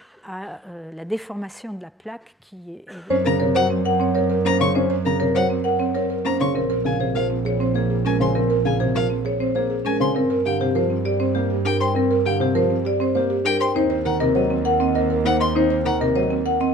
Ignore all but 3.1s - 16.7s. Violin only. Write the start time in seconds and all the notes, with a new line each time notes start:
3.26 A#5
3.56 F#5
4.46 A#5
4.61 C#6
5.06 A#5
5.36 F#5
6.26 A#5
6.41 C#6
6.86 G#5
7.16 F5
8.06 G#5
8.21 C6
8.66 G#5
8.96 F5
9.86 G#5
10.01 C6
10.46 G5
11.65 G5
11.80 C6
12.26 G5
13.46 G5
13.60 C6
14.06 F#5
15.26 F#5
15.41 C6
15.86 F#5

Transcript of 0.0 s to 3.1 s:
à la déformation de la plaque qui est,